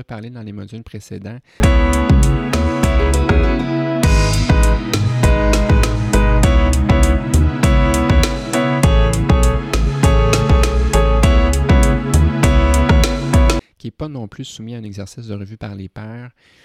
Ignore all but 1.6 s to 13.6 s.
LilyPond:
<<
  \new Staff \with { instrumentName = "Grand piano" } { \time 4/4 \key cis \minor \tempo 4 = 100 <b e' cis''>4. <b e' cis''>8 <b e' cis''>16 r8 <b e' cis''>16 r4 | <gis dis' b'>16 r8 <gis dis' b'>16 r4 <gis dis' b'>8. <gis dis' b'>16 r8 <gis dis' b'>16 r16 | <b e' cis''>16 r8 <b e' cis''>16 r4 <b e' cis''>8. <b e' cis''>16 r8 <b e' cis''>16 r16 | <a gis' cis''>16 r8 <a gis' cis''>16 r4 <a gis' cis''>8. <a gis' cis''>16 r8 <a gis' cis''>16 r16 |
<b e' cis''>16 r8 <b e' cis''>16 r4 <b e' cis''>8. <b e' cis''>16 r8 <b e' cis''>16 r16 | }
  \new Staff \with { instrumentName = "Steel-string acoustic guitar" } { \time 4/4 \key cis \minor r2 <b e'>16 <dis' gis'>16 <fis' b'>16 <dis' gis'>16 <cis' fis'>16 <b e'>8. | r1 | r1 | r1 |
r1 | }
  \new Staff \with { instrumentName = "Ambient pad" } { \time 4/4 \key cis \minor <cis b e'>1 | <b, gis dis'>1 | <cis b e'>1 | <cis a gis'>1 |
<cis b e'>1 | }
  \new Staff \with { instrumentName = "Analog synth bass" } { \clef bass \time 4/4 \key cis \minor cis,8. cis,8 r16 dis,16 r16 cis,8. dis,16 r4 | gis,,8. a,,8 r16 gis,,16 r16 gis,,8. a,,8. gis,,8 | cis,8. cis,8 r16 dis,16 r16 cis,8. dis,16 r4 | a,,8. b,,8 r16 a,,16 r16 a,,8. b,,8. a,,8 |
cis,8. cis,8 r16 dis,16 r16 cis,8. dis,16 r4 | }
  \new DrumStaff \with { instrumentName = "Drums" } \drummode { \time 4/4 <hh bd>8 hh16 bd16 hh8 <hh sn>8 <hh bd>8 hh16 <bd ss>16 r4 | <cymc hh bd>8 hh16 bd16 hh8 <hh sn>8 <hh bd>8 <hh sn>16 bd16 <hh sn>8 hh8 | <hh bd>8 hh16 bd16 hh8 hh8 <hh bd>8 hh16 bd16 <hh sn>8 hh8 | <hh bd>8 hh16 bd16 hh8 <hh sn>8 <hh bd>8 <hh sn>16 bd16 <hh sn>8 hh8 |
<hh bd>8 hh16 bd16 hh8 hh8 <hh bd>8 hh16 <bd ss>16 <hh sn>8 <hh bd>16 sn16 | }
>>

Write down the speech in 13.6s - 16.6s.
qui n'est pas non plus soumis à un exercice de revue par les pairs.